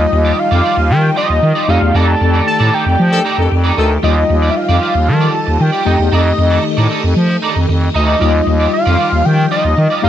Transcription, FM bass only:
0.13 0.33 D#2 loud
0.52 0.62 F2 loud
0.77 0.92 D#2 medium
0.90 1.11 D#3 loud
1.30 1.40 D#2 medium
1.43 1.53 D#3 loud
1.68 1.79 F2 loud
1.82 1.92 E2 loud
1.95 2.15 F2 loud
2.21 2.41 F2 loud
2.60 2.70 A2 loud
2.86 2.96 F2 loud
3.00 3.20 F3 loud
3.38 3.48 F2 medium
3.52 3.72 F2 loud
3.78 3.98 D2 loud
4.04 4.24 D#2 loud
4.30 4.50 D#2 loud
4.69 4.79 F2 loud
4.95 5.10 D#2 medium
5.09 5.29 D#3 loud
5.48 5.58 D#2 medium
5.61 5.71 D#3 loud
5.86 5.96 F2 loud
5.99 6.09 E2 medium
6.12 6.33 F2 loud
6.38 6.59 F2 loud
6.78 6.88 A2 medium
7.04 7.14 F2 loud
7.17 7.37 F3 loud
7.56 7.66 F2 loud
7.69 7.89 F2 medium
7.95 8.15 D2 loud
8.21 8.41 D#2 loud
8.47 8.67 D#2 medium
8.87 8.97 F2 loud
9.12 9.23 D#2 medium
9.26 9.46 D#3 loud
9.65 9.75 D#2 loud
9.78 9.88 D#3 loud
10.04 10.09 F2 loud

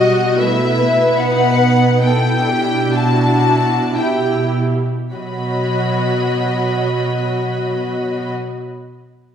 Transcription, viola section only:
0.00 0.41 G3 soft
0.00 0.39 F#4 soft
0.41 0.81 A3 soft
0.41 1.21 E4 soft
0.82 2.05 B3 soft
1.20 1.62 D#4 soft
1.64 2.04 D#4 soft
2.06 2.48 B3 soft
2.06 3.96 E4 soft
2.49 3.94 D4 soft
3.98 4.84 E4 soft
3.98 4.84 G4 soft
5.13 8.28 F#3 soft
5.13 8.28 F#4 soft

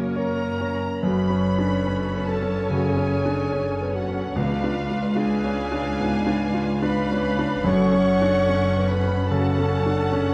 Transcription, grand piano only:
0.00 1.05 C#3 soft
0.00 0.43 A#3 soft
0.00 0.61 C#4 soft
0.00 0.16 C#5 soft
0.16 0.86 C#5 soft
0.61 1.03 C#4 soft
1.03 2.66 F#2 soft
1.30 1.75 C#4 soft
1.59 1.86 D4 soft
1.87 2.31 C#4 soft
2.16 2.43 B3 soft
2.42 2.87 C#4 soft
2.70 3.14 C#3 soft
2.97 3.42 C#4 soft
3.25 3.54 D4 soft
3.53 3.98 C#4 soft
3.81 4.09 B3 soft
4.08 4.37 C#4 soft
4.36 5.95 C#2 soft
4.64 5.06 D4 soft
4.90 5.17 F4 soft
5.16 5.60 D4 soft
5.44 5.72 C#4 soft
5.72 6.16 D4 soft
5.99 6.44 G#2 soft
6.27 6.71 D4 soft
6.54 6.82 F4 soft
6.82 7.27 D4 soft
7.12 7.39 C#4 soft
7.39 7.66 D4 soft
7.64 9.26 F#2 medium
7.92 8.37 C#4 soft
8.22 8.49 D4 soft
8.49 8.93 C#4 soft
8.77 9.04 B3 soft
9.03 9.47 C#4 soft
9.30 9.74 C#3 soft
9.58 10.02 C#4 soft
9.86 10.13 D4 soft
10.12 10.34 C#4 soft

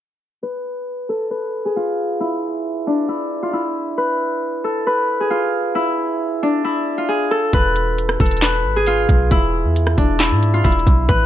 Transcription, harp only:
0.43 1.30 B4 medium
1.09 1.71 A4 medium
1.31 3.35 B4 medium
1.65 3.93 G#4 medium
1.76 2.26 F4 loud
2.20 3.08 E4 medium
2.87 5.67 D4 medium
3.09 3.49 E4 medium
3.43 3.59 F4 medium
3.53 5.36 E4 medium
3.98 4.86 B4 medium
4.64 5.26 A4 medium
4.87 6.92 B4 medium
5.20 7.08 G#4 medium
5.30 5.81 F4 medium
5.75 6.64 E4 loud
6.43 9.23 D4 medium
6.64 7.04 E4 medium
6.98 8.87 F4 medium
7.09 7.37 G#4 medium
7.31 8.20 A4 medium
7.54 8.41 B4 loud
8.20 8.82 A4 medium
8.42 10.47 B4 medium
8.76 11.04 G#4 medium
8.87 9.37 F4 loud
9.31 10.19 E4 medium
9.98 11.26 D4 medium
10.19 10.60 E4 medium
10.54 10.70 F4 medium
10.64 11.26 E4 medium
11.09 11.26 B4 medium

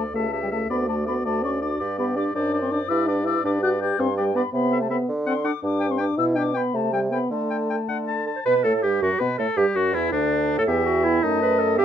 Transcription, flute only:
0.15 0.42 A5 soft
0.43 0.47 G5 soft
0.52 0.58 A5 soft
0.71 0.77 B5 soft
0.89 0.95 A5 soft
1.08 1.14 B5 soft
1.26 1.44 A5 medium
1.45 1.51 C#6 soft
1.64 1.81 D6 soft
2.00 2.06 B5 soft
2.18 2.24 D6 medium
2.36 2.61 D6 soft
2.61 2.73 C6 soft
2.71 2.90 D6 medium
2.89 3.07 E6 medium
3.08 3.14 D6 soft
3.26 3.44 E6 soft
3.45 3.51 D6 soft
3.63 3.69 F#6 medium
3.81 4.01 G6 soft
4.00 4.17 C6 medium
4.18 4.37 G5 medium
4.36 4.53 B5 medium
4.54 4.80 B5 medium
4.82 4.90 A5 soft
4.91 4.97 B5 soft
5.28 5.47 C6 medium
5.46 5.64 D6 medium
5.65 5.93 D6 medium
5.91 6.02 C6 medium
6.00 6.18 D6 medium
6.18 6.24 E6 medium
6.38 6.58 D6 soft
6.57 6.77 B5 medium
6.76 6.94 A5 medium
6.94 7.00 G5 soft
7.13 7.31 B5 soft
7.32 8.25 A5 soft
8.46 8.63 B4 medium
8.65 8.83 A4 medium
8.84 8.90 G4 medium
9.02 9.08 F#4 medium
9.20 9.26 B4 medium
9.40 9.59 A4 medium
9.58 9.77 G4 medium
9.76 9.96 F#4 medium
9.94 10.12 E4 medium
10.12 10.60 D4 medium
10.58 10.68 A4 medium
10.69 11.20 G5 soft
11.23 11.77 A5 medium
11.78 11.84 G5 medium

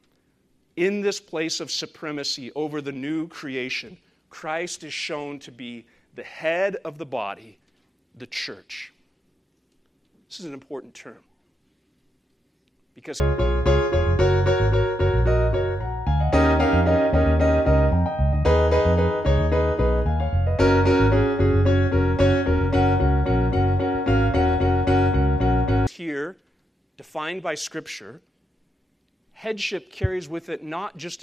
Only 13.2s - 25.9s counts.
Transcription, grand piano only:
13.20 13.31 F4 medium
13.20 13.31 G#4 medium
13.20 13.31 C#5 medium
13.38 13.57 F4 medium
13.38 13.57 G#4 medium
13.38 13.58 C#5 medium
13.66 13.84 F4 loud
13.66 13.84 G#4 medium
13.66 13.84 C#5 loud
13.92 14.11 F4 medium
13.92 14.11 G#4 medium
13.92 14.11 C#5 loud
14.19 14.37 F#4 loud
14.19 14.38 A#4 medium
14.19 14.38 C#5 loud
14.46 14.64 F#4 loud
14.46 14.64 A#4 medium
14.46 14.65 C#5 loud
14.72 14.91 F#4 medium
14.72 14.91 A#4 medium
14.72 14.91 C#5 loud
14.99 15.18 F#4 medium
14.99 15.18 A#4 medium
14.99 15.18 C#5 loud
15.26 15.44 F#4 medium
15.26 15.45 A#4 medium
15.26 15.45 D#5 loud
15.53 15.71 F#4 medium
15.53 15.72 A#4 medium
15.53 15.72 C#5 medium
15.80 16.06 F#5 medium
15.80 16.05 A#5 medium
16.07 16.19 F5 medium
16.07 16.19 G#5 medium
16.20 16.32 D#5 medium
16.20 16.45 F#5 medium
16.33 17.09 D#3 medium
16.33 16.51 C#4 loud
16.33 16.51 D#4 loud
16.33 16.51 G4 loud
16.33 16.51 A#4 loud
16.33 16.52 D#5 loud
16.59 16.78 C#4 loud
16.59 16.78 D#4 loud
16.59 16.78 G4 loud
16.59 16.78 A#4 medium
16.59 16.78 F5 loud
16.86 17.04 C#4 medium
16.86 17.05 D#4 medium
16.86 17.05 G4 medium
16.86 17.05 A#4 medium
16.86 17.05 D#5 loud
17.13 17.32 C#4 medium
17.13 17.32 D#4 medium
17.13 17.32 G4 medium
17.13 17.32 A#4 medium
17.13 17.32 D#5 medium
17.40 17.58 C#4 medium
17.40 17.58 D#4 medium
17.40 17.58 G4 medium
17.40 17.58 A#4 medium
17.40 17.59 D#5 loud
17.65 17.84 C#4 medium
17.65 17.84 D#4 medium
17.65 17.84 G4 medium
17.65 17.85 A#4 medium
17.65 17.85 D#5 medium
17.92 18.04 G5 medium
17.92 18.05 A#5 medium
18.06 18.31 D#5 medium
18.06 18.32 G5 medium
18.33 18.58 D#5 medium
18.45 19.22 D#3 medium
18.45 18.64 D#4 loud
18.45 18.64 G#4 loud
18.45 18.64 B4 loud
18.71 18.91 D#4 loud
18.71 18.91 G#4 loud
18.71 18.91 B4 loud
18.97 19.17 D#4 medium
18.97 19.17 G#4 medium
18.97 19.18 B4 loud
19.25 19.44 D#4 medium
19.25 19.44 G#4 medium
19.25 19.45 C#5 loud
19.52 19.71 D#4 medium
19.52 19.71 G#4 medium
19.52 19.71 B4 loud
19.78 19.98 D#4 medium
19.78 19.98 G#4 medium
19.78 19.98 B4 medium
20.06 20.18 F5 medium
20.06 20.19 G#5 medium
20.20 20.46 C#5 medium
20.20 20.45 F5 medium
20.46 20.72 B4 medium
20.46 20.72 D#5 medium
20.59 20.78 C#4 loud
20.59 20.78 F#4 loud
20.59 20.78 A#4 loud
20.85 21.04 C#4 loud
20.85 21.05 F#4 loud
20.85 21.05 A#4 loud
21.12 21.31 C#4 medium
21.12 21.31 F#4 medium
21.12 21.31 G#4 loud
21.39 21.58 C#4 medium
21.39 21.58 F#4 medium
21.39 21.58 G#4 loud
21.65 21.84 C#4 medium
21.65 21.85 F#4 medium
21.65 21.85 C#5 loud
21.91 22.11 C#4 medium
21.91 22.11 F#4 medium
21.91 22.11 A#4 medium
22.19 22.38 C#4 loud
22.19 22.38 F#4 loud
22.19 22.38 C#5 loud
22.46 22.65 C#4 medium
22.46 22.65 F#4 medium
22.46 22.65 A#4 medium
22.73 22.91 C#4 loud
22.73 22.92 F#4 medium
22.73 22.92 A#4 medium
22.73 22.92 F#5 loud
22.99 23.18 C#4 medium
22.99 23.18 F#4 medium
22.99 23.18 A#4 medium
22.99 23.18 F#5 medium
23.26 23.45 C#4 medium
23.26 23.45 F#4 medium
23.26 23.45 A#4 medium
23.26 23.45 F#5 medium
23.52 23.71 C#4 medium
23.52 23.72 F#4 medium
23.52 23.72 A#4 medium
23.52 23.72 F#5 medium
23.79 23.98 C#4 medium
23.79 23.98 F#4 medium
23.79 23.99 A#4 medium
23.79 23.99 F#5 medium
24.06 24.25 C#4 medium
24.06 24.26 F#4 medium
24.06 24.25 A#4 medium
24.06 24.26 F5 loud
24.34 24.52 C#4 medium
24.34 24.52 F#4 medium
24.34 24.53 A#4 medium
24.34 24.53 F#5 loud
24.60 24.79 C#4 medium
24.60 24.79 F#4 medium
24.60 24.79 A#4 medium
24.60 24.79 F#5 medium
24.87 25.06 C#4 loud
24.87 25.06 F#4 medium
24.87 25.06 A#4 medium
24.87 25.06 F#5 loud
25.13 25.32 C#4 medium
25.13 25.32 F#4 medium
25.13 25.32 A#4 medium
25.13 25.33 F#5 medium
25.40 25.59 C#4 medium
25.40 25.59 F#4 medium
25.40 25.60 A#4 medium
25.40 25.59 F#5 medium
25.68 25.86 C#4 medium
25.68 25.86 F#4 medium
25.68 25.87 A#4 medium
25.68 25.86 F#5 medium

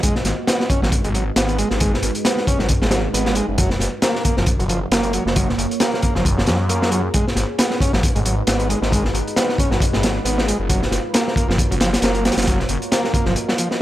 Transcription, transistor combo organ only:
0.03 0.15 G#3 loud
0.47 0.68 B3 loud
0.69 0.81 C#4 medium
0.82 0.90 F#3 medium
1.05 1.09 G#3 medium
1.14 1.24 F#3 medium
1.36 1.58 B3 loud
1.58 1.69 G#3 loud
1.81 1.92 G#3 loud
2.25 2.46 B3 loud
2.48 2.59 C#4 medium
2.60 2.68 F#3 medium
2.82 2.87 G#3 medium
2.92 3.02 F#3 medium
3.13 3.35 B3 loud
3.36 3.46 G#3 loud
3.58 3.70 F#3 loud
4.02 4.23 A#3 loud
4.25 4.36 A#3 medium
4.38 4.46 F3 medium
4.60 4.65 F#3 medium
4.69 4.80 F3 medium
4.92 5.13 A#3 loud
5.14 5.24 F#3 loud
5.36 5.48 F#3 loud
5.80 6.01 A#3 loud
6.03 6.14 A#3 medium
6.15 6.23 F3 medium
6.38 6.42 F#3 medium
6.47 6.57 F3 medium
6.69 6.91 A#3 loud
6.91 7.02 F#3 loud
7.14 7.26 G#3 loud
7.58 7.80 B3 loud
7.81 7.92 C#4 medium
7.93 8.01 F#3 medium
8.16 8.20 G#3 medium
8.25 8.35 F#3 medium
8.47 8.68 B3 loud
8.69 8.80 G#3 loud
8.92 9.04 G#3 loud
9.36 9.57 B3 loud
9.59 9.70 C#4 medium
9.71 9.79 F#3 medium
9.93 9.98 G#3 medium
10.03 10.13 F#3 medium
10.25 10.46 B3 loud
10.48 10.58 G#3 loud
10.69 10.81 F#3 loud
11.14 11.35 A#3 loud
11.36 11.47 A#3 medium
11.48 11.56 F3 medium
11.71 11.76 F#3 medium
11.81 11.91 F3 medium
12.03 12.24 A#3 loud
12.25 12.35 F#3 loud
12.47 12.59 F#3 loud
12.92 13.12 A#3 loud
13.14 13.25 A#3 medium
13.26 13.34 F3 medium
13.49 13.53 F#3 medium
13.58 13.69 F3 medium

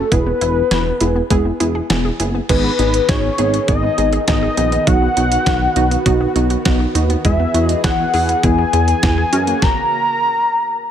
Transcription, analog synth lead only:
0.00 0.13 A4 medium
0.12 1.90 B4 loud
2.49 3.10 B4 medium
3.09 3.68 C#5 medium
3.68 4.24 D#5 loud
4.28 4.89 D#5 loud
4.87 6.95 F#5 loud
7.25 7.65 E5 medium
7.65 7.80 D#5 medium
7.84 8.45 F#5 loud
8.44 9.64 G#5 loud
9.62 10.91 A#5 loud

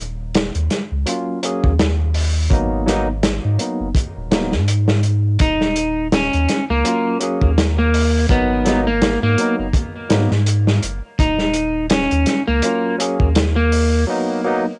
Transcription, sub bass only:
0.00 0.51 D#1 loud
0.55 0.69 D#2 medium
0.92 1.05 C#2 medium
1.64 2.49 D#2 medium
2.51 3.40 G#1 loud
3.45 3.58 G#2 medium
3.80 3.94 F#1 medium
4.17 4.54 D#1 medium
4.53 5.38 G#2 medium
5.40 6.29 D#1 medium
6.34 6.47 D#2 loud
6.70 6.83 C#2 medium
7.42 8.27 D#2 medium
8.30 9.18 G#1 medium
9.23 9.36 G#2 medium
9.59 9.73 F#1 medium
10.11 10.29 G#2 medium
10.31 10.80 G#2 loud
10.83 11.01 F#1 medium
11.19 12.08 D#1 medium
12.12 12.26 D#2 medium
12.48 12.62 C#2 medium
13.20 14.05 D#2 medium

